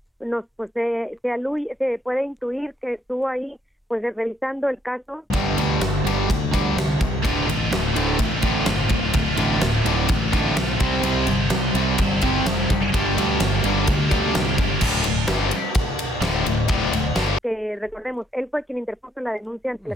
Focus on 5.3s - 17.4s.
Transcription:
5.33 fingered electric bass G1, distorted electric guitar G2 D3 G3, kick, ride
5.58 fingered electric bass D2, distorted electric guitar G2 D3 G3, ride
5.80 fingered electric bass G1, distorted electric guitar G2 D3, snare, ride
6.05 fingered electric bass G1, distorted electric guitar G2 D3 G3, ride
6.29 fingered electric bass D2, distorted electric guitar G2 D3, kick, ride
6.53 distorted electric guitar G2 D3 G3, kick, ride
6.76 fingered electric bass C2, distorted electric guitar G2 D3, snare, ride
7.01 fingered electric bass C2, distorted electric guitar G2 D3, kick, ride
7.24 fingered electric bass D1, distorted electric guitar D2 A2 D3 A3 F4, kick, ride
7.48 fingered electric bass A1, distorted electric guitar D2 A2, ride
7.72 fingered electric bass D1, distorted electric guitar D2 A2, snare, ride
7.96 fingered electric bass D1, distorted electric guitar D2 A2 D3, ride
8.19 fingered electric bass A1, distorted electric guitar D2 A2, kick, ride
8.41 distorted electric guitar D2 A2 D3 A3 F4, kick, ride
8.66 fingered electric bass G1, distorted electric guitar D2 A2 D3 A3 F4, snare, ride
8.89 fingered electric bass D1, distorted electric guitar D2 A2, kick, ride
9.14 fingered electric bass D1, distorted electric guitar D2 A2 D3 A3 F4, kick, ride
9.37 fingered electric bass A1, distorted electric guitar D2 A2 D3, ride
9.61 fingered electric bass D1, distorted electric guitar D2 A2, snare, ride
9.85 fingered electric bass D1, distorted electric guitar D2 A2 D3, ride
10.09 fingered electric bass A1, distorted electric guitar D2 A2, kick, ride
10.32 distorted electric guitar D2 A2 D3 A3 F4, kick, ride
10.37 distorted electric guitar D2 A2
10.55 fingered electric bass B1, distorted electric guitar D2 A2 D3, snare, ride
10.59 distorted electric guitar A3 F4
10.80 fingered electric bass C2, distorted electric guitar C3 G3 C4 E4 G4, kick, ride
10.85 distorted electric guitar C5
11.02 fingered electric bass C2, distorted electric guitar C3 G3 C4, ride
11.27 fingered electric bass G1, distorted electric guitar C3 G3, ride
11.50 fingered electric bass C2, distorted electric guitar C3 G3, snare, ride
11.74 fingered electric bass C2, distorted electric guitar C3 G3 C4, ride
11.98 fingered electric bass G1, distorted electric guitar C3 G3 C4 E4 G4 C5, kick, ride
12.22 distorted electric guitar C3 G3 C4 E4 G4 C5, kick, ride
12.45 fingered electric bass F1, distorted electric guitar C3 G3, snare, ride
12.70 fingered electric bass F#1, distorted electric guitar C3 G3, kick, ride
12.94 fingered electric bass G1, distorted electric guitar G2 D3 G3 A#3 D4 G4, kick, ride
13.17 fingered electric bass D2, distorted electric guitar G2 D3 G3, ride
13.40 fingered electric bass G1, distorted electric guitar G2 D3, snare, ride
13.64 fingered electric bass G1, distorted electric guitar G2 D3 G3, ride
13.87 fingered electric bass D2, distorted electric guitar G2 D3, kick, ride
14.09 distorted electric guitar G2 D3 G3 A#3 D4 G4, kick, ride
14.34 fingered electric bass C2, distorted electric guitar G2 D3 G3 A#3 D4 G4, snare, ride
14.57 fingered electric bass G1, distorted electric guitar G2 D3, kick, ride
14.81 fingered electric bass D1, distorted electric guitar D2 A2 D3, kick, crash
15.04 fingered electric bass D1, distorted electric guitar D2 A2, ride
15.27 fingered electric bass G1, distorted electric guitar G2 D3 G3, snare, ride
15.51 ride
15.75 kick, ride
15.99 ride
16.21 fingered electric bass D1, distorted electric guitar D2 A2 D3, snare, ride
16.46 fingered electric bass D1, distorted electric guitar D2 A2, ride
16.68 fingered electric bass D1, distorted electric guitar D2 A2 D3, kick, ride
16.92 fingered electric bass D1, distorted electric guitar D2 A2, ride
17.15 fingered electric bass G1, distorted electric guitar G2 D3 G3, snare, ride

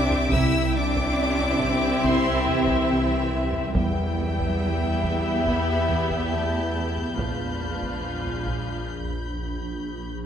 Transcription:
Already playing: double bass section C2, synth drone C2, cello section C3 D4, french horn section C4 E4, viola section C4 E4, violin section G4 E5 G5 D6
0.11 taiko low
0.31 synth drone C2, double bass section C2, cello section C3 E4, viola section C4 E4, french horn section C4 E4, violin section G4 E5 E6, taiko
0.75 cello section C4 D4, violin section D6
0.96 taiko
1.19 cello section C4
1.39 taiko low
1.60 cello section C3, taiko
2.03 cello section C3 C4, violin section C6, taiko
2.46 cello section C3 E3, violin section E5, taiko low
2.68 taiko
2.89 cello section C3
3.32 cello section C3
3.53 taiko low
3.74 synth drone E2, double bass section E2, cello section E2 G3, french horn section B3 E4, viola section B3 E4, violin section G4 E5 G5 G6, taiko
4.18 cello section E3
4.39 taiko
4.60 cello section E3, violin section B5
4.82 taiko low
5.03 cello section E2, taiko
5.45 cello section E2 B3, french horn section B3 E4, violin section B5, taiko
5.89 cello section E2, taiko low
6.11 taiko
6.32 cello section E2 A3, violin section A5
6.75 cello section E2
6.97 taiko low
7.17 double bass section A#1, synth drone A#1, cello section A#2 A3, viola section F3 D4, french horn section D4 F4, violin section F4 F5 A5, taiko
7.60 cello section A#3
7.82 taiko
8.03 cello section G#3 A#3, french horn section D4 F4, violin section G#5
8.25 taiko low
8.46 cello section A#2, taiko

